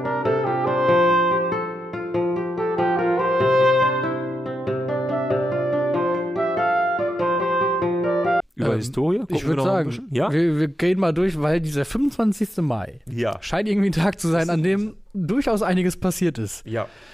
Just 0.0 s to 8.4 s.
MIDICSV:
0, 0, Header, 1, 3, 480
1, 0, Start_track
1, 0, Key_signature, -1, "major"
1, 0, Tempo, 420463
1, 1010, Time_signature, 12, 3, 24, 8
1, 9595, End_track
2, 0, Start_track
2, 0, Title_t, "Flugelhorn"
2, 0, Program_c, 0, 56
2, 44, Note_on_c, 0, 70, 81
2, 266, Note_off_c, 0, 70, 0
2, 273, Note_on_c, 0, 69, 88
2, 507, Note_on_c, 0, 67, 83
2, 524, Note_off_c, 0, 69, 0
2, 750, Note_on_c, 0, 72, 104
2, 767, Note_off_c, 0, 67, 0
2, 1960, Note_off_c, 0, 72, 0
2, 2935, Note_on_c, 0, 69, 83
2, 3156, Note_off_c, 0, 69, 0
2, 3165, Note_on_c, 0, 67, 93
2, 3388, Note_on_c, 0, 65, 90
2, 3405, Note_off_c, 0, 67, 0
2, 3640, Note_on_c, 0, 72, 113
2, 3657, Note_off_c, 0, 65, 0
2, 4845, Note_off_c, 0, 72, 0
2, 5589, Note_on_c, 0, 74, 77
2, 5803, Note_off_c, 0, 74, 0
2, 5837, Note_on_c, 0, 76, 75
2, 6055, Note_on_c, 0, 74, 80
2, 6072, Note_off_c, 0, 76, 0
2, 6787, Note_on_c, 0, 72, 84
2, 6804, Note_off_c, 0, 74, 0
2, 7018, Note_off_c, 0, 72, 0
2, 7276, Note_on_c, 0, 76, 90
2, 7487, Note_off_c, 0, 76, 0
2, 7507, Note_on_c, 0, 77, 94
2, 7946, Note_off_c, 0, 77, 0
2, 7983, Note_on_c, 0, 74, 82
2, 8088, Note_off_c, 0, 74, 0
2, 8230, Note_on_c, 0, 72, 84
2, 8444, Note_off_c, 0, 72, 0
2, 8454, Note_on_c, 0, 72, 93
2, 8898, Note_off_c, 0, 72, 0
2, 9186, Note_on_c, 0, 74, 88
2, 9402, Note_off_c, 0, 74, 0
2, 9425, Note_on_c, 0, 77, 100
2, 9595, Note_off_c, 0, 77, 0
2, 9595, End_track
3, 0, Start_track
3, 0, Title_t, "Kora"
3, 0, Program_c, 1, 46
3, 0, Note_on_c, 1, 48, 79
3, 0, Note_on_c, 1, 60, 67
3, 0, Note_on_c, 1, 64, 80
3, 58, Note_on_c, 1, 62, 66
3, 274, Note_off_c, 1, 48, 0
3, 288, Note_on_c, 1, 48, 84
3, 531, Note_on_c, 1, 65, 65
3, 599, Note_off_c, 1, 64, 0
3, 759, Note_off_c, 1, 62, 0
3, 764, Note_on_c, 1, 62, 67
3, 1009, Note_on_c, 1, 53, 88
3, 1067, Note_off_c, 1, 48, 0
3, 1250, Note_on_c, 1, 72, 67
3, 1393, Note_off_c, 1, 60, 0
3, 1495, Note_on_c, 1, 67, 63
3, 1732, Note_on_c, 1, 69, 79
3, 2202, Note_off_c, 1, 65, 0
3, 2206, Note_on_c, 1, 65, 67
3, 2432, Note_off_c, 1, 53, 0
3, 2446, Note_on_c, 1, 53, 79
3, 2606, Note_off_c, 1, 72, 0
3, 2681, Note_off_c, 1, 62, 0
3, 2690, Note_off_c, 1, 67, 0
3, 2695, Note_on_c, 1, 67, 65
3, 2935, Note_off_c, 1, 67, 0
3, 2940, Note_on_c, 1, 67, 63
3, 3162, Note_off_c, 1, 53, 0
3, 3176, Note_on_c, 1, 53, 83
3, 3237, Note_off_c, 1, 69, 0
3, 3409, Note_on_c, 1, 70, 66
3, 3638, Note_off_c, 1, 67, 0
3, 3643, Note_on_c, 1, 67, 64
3, 3884, Note_on_c, 1, 48, 87
3, 3934, Note_off_c, 1, 65, 0
3, 3947, Note_off_c, 1, 53, 0
3, 4109, Note_off_c, 1, 67, 0
3, 4114, Note_on_c, 1, 67, 64
3, 4358, Note_on_c, 1, 62, 64
3, 4604, Note_on_c, 1, 64, 82
3, 4862, Note_off_c, 1, 70, 0
3, 5088, Note_on_c, 1, 60, 67
3, 5316, Note_off_c, 1, 48, 0
3, 5330, Note_on_c, 1, 48, 78
3, 5570, Note_off_c, 1, 62, 0
3, 5575, Note_on_c, 1, 62, 65
3, 5726, Note_off_c, 1, 67, 0
3, 5805, Note_off_c, 1, 62, 0
3, 5809, Note_on_c, 1, 62, 68
3, 6041, Note_off_c, 1, 48, 0
3, 6054, Note_on_c, 1, 48, 78
3, 6297, Note_on_c, 1, 65, 64
3, 6365, Note_off_c, 1, 64, 0
3, 6531, Note_off_c, 1, 62, 0
3, 6535, Note_on_c, 1, 62, 65
3, 6780, Note_on_c, 1, 53, 85
3, 6827, Note_off_c, 1, 48, 0
3, 7013, Note_on_c, 1, 72, 64
3, 7143, Note_off_c, 1, 60, 0
3, 7256, Note_on_c, 1, 67, 66
3, 7500, Note_on_c, 1, 69, 80
3, 7970, Note_off_c, 1, 65, 0
3, 7975, Note_on_c, 1, 65, 66
3, 8197, Note_off_c, 1, 53, 0
3, 8210, Note_on_c, 1, 53, 82
3, 8369, Note_off_c, 1, 72, 0
3, 8441, Note_off_c, 1, 67, 0
3, 8446, Note_on_c, 1, 67, 64
3, 8453, Note_off_c, 1, 62, 0
3, 8682, Note_off_c, 1, 67, 0
3, 8686, Note_on_c, 1, 67, 62
3, 8910, Note_off_c, 1, 53, 0
3, 8924, Note_on_c, 1, 53, 80
3, 9004, Note_off_c, 1, 69, 0
3, 9173, Note_on_c, 1, 70, 62
3, 9407, Note_off_c, 1, 67, 0
3, 9411, Note_on_c, 1, 67, 65
3, 9595, Note_off_c, 1, 53, 0
3, 9595, Note_off_c, 1, 65, 0
3, 9595, Note_off_c, 1, 67, 0
3, 9595, Note_off_c, 1, 70, 0
3, 9595, End_track
0, 0, End_of_file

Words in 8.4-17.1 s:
Über Ähm, Historie? Gucken ich würde sagen, ja? wir, wir gehen mal durch, weil dieser 25. Mai Ja. scheint irgendwie ein Tag zu sein, an dem durchaus einiges passiert ist. Ja.